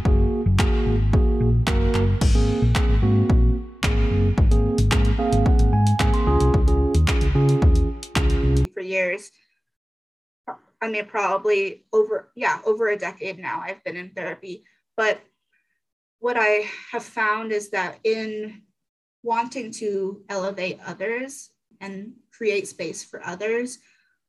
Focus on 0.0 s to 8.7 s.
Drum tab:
CC |----------------|x---------------|----------------|----------------|
HH |----------------|----------------|-x-x-x-x-x-x-x-x|-x-x-x-x-x-x-x-x|
CP |----x-------x-x-|----x-------x---|----x-------x---|----x-------x---|
BD |o---o---o---o---|o---o---o---o---|o---o---o---o---|o---o---o---o---|